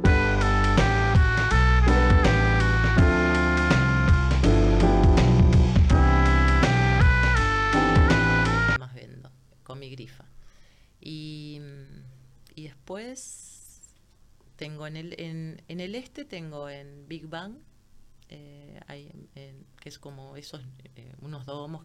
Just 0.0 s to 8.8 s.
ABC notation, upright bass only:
X:1
M:4/4
L:1/8
Q:"Swing 16ths" 1/4=82
K:G
V:1 name="Upright bass" clef=bass
G,,,2 A,,,2 B,,,2 A,,,2 | D,,2 C,,2 G,,,2 B,,,2 | C,,2 B,,,2 G,,,2 A,,,2 |]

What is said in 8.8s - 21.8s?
más vendo, con mi grifa. Y, mm, y después tengo en el, en, el este, tengo en Big Bang, eh, que es como esos, eh, unos domos